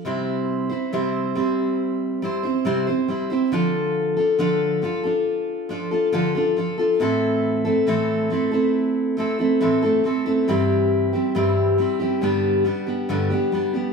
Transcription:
X:1
M:4/4
L:1/16
Q:1/4=69
K:C
V:1 name="Steel-string acoustic guitar"
[C,G,CEc]3 [CEc] [C,G,CEc]2 [G,CEc]4 [G,CEc] [CEc] [C,G,CEc] [CEc] [G,CEc] [CEc] | [D,F,DFA]3 [DFA] [D,F,DFA]2 [F,DFA] [DFA]3 [F,DFA] [DFA] [D,F,DFA] [DFA] [F,DFA] [DFA] | [A,,E,A,CEA]3 [A,CEA] [A,,E,A,CEA]2 [A,CEA] [A,CEA]3 [A,CEA] [A,CEA] [A,,E,A,CEA] [A,CEA] [A,CEA] [A,CEA] | [G,,E,G,CEG]3 [G,CEG] [G,,E,G,CEG]2 [G,CEG] [G,CEG] [G,,D,G,B,DG]2 [G,B,DG] [G,B,DG] [G,,D,G,B,DG] [G,B,DG] [G,B,DG] [G,B,DG] |]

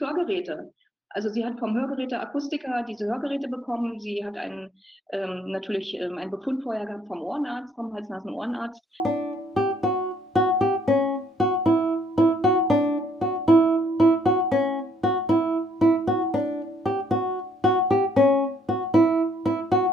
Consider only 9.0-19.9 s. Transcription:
X:1
M:7/8
L:1/8
Q:1/4=115
K:Glyd
V:1 name="Nylon-string guitar"
D2 G F2 F G | C2 F E2 E F | D2 F E2 E F | C2 F E2 E F |
D2 G F2 F G | C2 F E2 E F |]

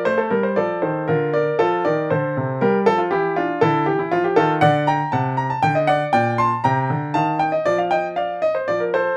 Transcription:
X:1
M:3/4
L:1/16
Q:1/4=118
K:Eblyd
V:1 name="Grand piano"
c A B c [Ad]2 [Ac]2 [FB]2 [Bd]2 | [FA]2 [Bd]2 [Ac]4 [GB]2 A F | [=EG]2 [DF]2 [EA]2 G E F G [FA]2 | [d^f]2 [gb]2 [fa]2 b a g e [df]2 |
[dg]2 [ac']2 [gb]4 [fa]2 g e | d f [eg]2 [df]2 e c d B [Ac]2 |]
V:2 name="Grand piano" clef=bass
A,2 G,2 F,2 E,2 D,4 | F,2 E,2 D,2 C,2 G,2 F,2 | =E,4 D,2 E,2 F,2 _E,2 | D,4 C,4 D,4 |
B,,4 C,2 D,2 E,4 | F,8 F,4 |]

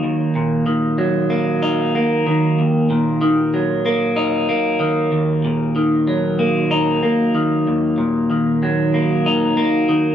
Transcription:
X:1
M:4/4
L:1/8
Q:1/4=94
K:Ebm
V:1 name="Clean electric guitar" clef=bass
[E,,E,B,E] B,, E, G, B, E B, E, | E,, B,, E, G, B, E B, E, | E,, B,, E, G, B, E B, E, | E,, B,, E, G, B, E B, E, |]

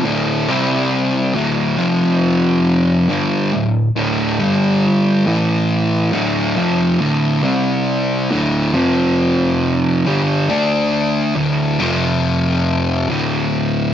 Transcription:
X:1
M:4/4
L:1/8
Q:1/4=69
K:Dm
V:1 name="Distorted electric guitar" clef=bass
[D,,A,,D,] [C,G,C]2 [D,,A,,D,] [F,,C,F,]3 [G,,D,G,] | [D,,A,,] [D,,A,,D,] [G,,D,G,]2 [A,,E,A,]2 [D,,A,,D,] [F,,C,F,] | [D,,A,,D,] [C,G,C]2 [D,,A,,D,] [F,,C,F,]3 [G,,D,G,] | [D,A,D]2 [D,,A,,D,] [F,,C,F,]3 [D,,A,,D,]2 |]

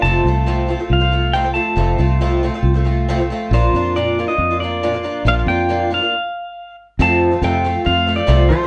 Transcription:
X:1
M:4/4
L:1/16
Q:1/4=138
K:F
V:1 name="Pedal steel guitar"
a8 f4 g2 a2- | a6 z8 z2 | c4 d3 _e3 d6 | f2 g4 f8 z2 |
a4 g4 f3 d3 c2 |]
V:2 name="Twelve-string acoustic guitar"
[F,,C,F,A,CF]2 [F,A,CF]2 [F,,C,F,A,CF]2 [F,A,CF] [F,A,CF]2 [F,A,CF] [F,A,CF]2 [F,,C,F,A,CF] [F,A,CF] [F,A,CF]2 | [F,,C,F,A,CF]2 [F,A,CF]2 [F,,C,F,A,CF]2 [F,A,CF] [F,A,CF]2 [F,A,CF] [F,A,CF]2 [F,,C,F,A,CF] [F,A,CF] [F,A,CF]2 | [B,,F,B,DF]2 [F,B,DF]2 [B,,F,B,DF]2 [F,B,DF] [B,DF]2 [B,DF] [F,B,DF]2 [B,,F,B,DF] [B,DF] [F,B,DF]2 | [B,,F,B,DF]2 [F,B,DF]2 [B,,F,B,DF]2 [F,B,DF] [B,DF] z8 |
[F,,C,F,A,CF]3 [F,A,CF] [F,,C,F,A,CF]2 [F,A,CF]2 [F,A,CF]2 [F,A,CF] [F,A,CF] [F,,C,F,A,CF]2 [F,A,CF] F |]
V:3 name="Fingered electric bass" clef=bass
F,,,2 C,,6 C,,8 | F,,,2 C,,6 C,,8 | B,,,2 F,,6 F,,8 | B,,,2 F,,6 z8 |
F,,4 F,,4 F,,4 C,,2 F,2 |]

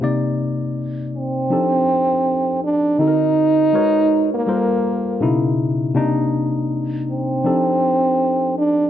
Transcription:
X:1
M:4/4
L:1/16
Q:"Swing 16ths" 1/4=81
K:Cdor
V:1 name="Tine electric piano"
[C,B,Ed]8 [F,CDEGA]8 | [D,CE^FAB]4 [_A,E_GB_c_d]4 [=G,=F=AB=c]4 [=B,,^C,^D=E]4 | [C,B,DE]8 [F,CDEGA]8 |]
V:2 name="French horn"
z6 C8 D2 | E6- E B,6- B, z2 | z6 C8 D2 |]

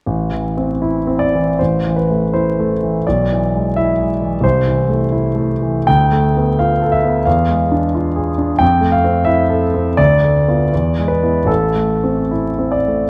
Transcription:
X:1
M:2/4
L:1/8
Q:1/4=83
K:Am
V:1 name="Grand piano"
z3 d | c B c2 | d2 e z | c4 |
g2 f e | f4 | g f e z | d3 B |
A2 z d |]
V:2 name="Grand piano"
(3A,,, E, C (3E C E, | (3A,,, E, A, (3E A, E, | (3B,,, E, ^G, (3E G, E, | (3C,, E, A, (3E A, E, |
(3D,, A, B, (3F A B, | (3E,, ^G, D (3F ^G D | (3F,, A, C (3E A C | (3D,, A, [B,F] (3E,, ^G, [B,E] |
(3A,,, A, C (3E C A, |]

